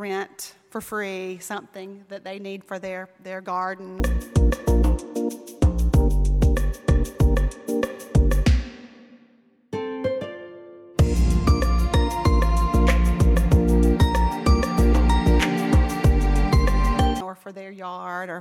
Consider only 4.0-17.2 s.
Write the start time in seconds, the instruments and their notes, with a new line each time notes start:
Already playing: 808-style bass A#1
4.04 cross-stick, shaker
4.21 shaker
4.35 808-style bass A1, tonewheel organ A#3 D4 F4 A#4, kick, closed hi-hat, shaker
4.52 cross-stick, shaker
4.67 808-style bass A#1, tonewheel organ A#3 D4 F4 A#4, shaker
4.84 high timbale, shaker
4.99 closed hi-hat, shaker
5.15 tonewheel organ A#3 D4 F4 A#4, shaker
5.31 shaker
5.47 shaker
5.62 808-style bass A#1, kick, closed hi-hat, high timbale, shaker
5.79 shaker
5.93 808-style bass G1, tonewheel organ A#3 D4 G4 A#4, kick, shaker
6.10 shaker
6.25 closed hi-hat, shaker
6.42 tonewheel organ A#3 D4 G4 A#4, kick, shaker
6.57 cross-stick, shaker
6.73 shaker
6.88 808-style bass F1, tonewheel organ A#3 D4 G4 A#4, kick, cross-stick, closed hi-hat, shaker
7.05 shaker
7.20 808-style bass G1, tonewheel organ A#3 D4 G4 A#4, kick, shaker
7.37 cross-stick, shaker
7.51 closed hi-hat, shaker
7.68 tonewheel organ A#3 D4 G4 A#4, shaker
7.83 cross-stick, shaker
8.00 shaker
8.14 808-style bass G1, tonewheel organ A#3 D4 G4 A#4, kick, closed hi-hat, shaker
8.31 cross-stick, shaker
8.46 kick, snare
9.73 nylon-string guitar C4 A4
10.04 nylon-string guitar C5
10.21 nylon-string guitar F4 D5
10.99 808-style bass A#1, string section D3 F3 A#3 F4, tonewheel organ A#3 D4 F4 A#4, kick, crash, impact, shaker
11.16 shaker
11.30 closed hi-hat, shaker
11.47 808-style bass A#1, tonewheel organ A#3 D4 F4 A#4, synth bell D6, kick, shaker
11.62 cross-stick, shaker
11.79 shaker
11.93 tonewheel organ A#3 D4 F4 A#4, synth bell A#5, kick, cross-stick, closed hi-hat, shaker
12.10 shaker
12.25 808-style bass A1, tonewheel organ A#3 D4 F4 A#4, synth bell C6, kick, shaker
12.42 cross-stick, shaker
12.57 closed hi-hat, shaker
12.73 808-style bass A#1, tonewheel organ A#3 D4 F4 A#4, shaker
12.88 cross-stick, clap, shaker
13.05 shaker
13.20 808-style bass A1, tonewheel organ A#3 D4 F4 A#4, kick, closed hi-hat, shaker
13.37 cross-stick, shaker
13.51 808-style bass A#1, tonewheel organ A#3 D4 F4 A#4, string section G4, kick, shaker
13.68 shaker
13.83 closed hi-hat, shaker
14.00 808-style bass A#1, tonewheel organ A#3 D4 F4 A#4, synth bell A#5, kick, shaker
14.15 cross-stick, shaker
14.31 shaker
14.46 808-style bass C2, tonewheel organ A#3 D4 F4 A#4, synth bell D6, kick, closed hi-hat, shaker
14.63 cross-stick, shaker
14.78 808-style bass A#1, tonewheel organ A#3 D4 F4 A#4, shaker
14.94 high timbale, shaker
15.09 synth bell A#5, closed hi-hat, shaker
15.26 808-style bass A#1, tonewheel organ A#3 D4 F4 A#4, shaker
15.41 clap, high timbale, shaker
15.58 shaker
15.73 kick, closed hi-hat, high timbale, shaker
15.89 shaker
16.04 808-style bass G1, string section G3, tonewheel organ A#3 D4 G4 A#4, kick, shaker
16.21 shaker
16.36 closed hi-hat, shaker
16.52 808-style bass G1, tonewheel organ A#3 D4 G4 A#4, synth bell C6, kick, shaker
16.67 cross-stick, shaker
16.84 shaker
16.98 tonewheel organ A#3 D4 G4 A#4, synth bell G5, kick, cross-stick, closed hi-hat, shaker
17.16 shaker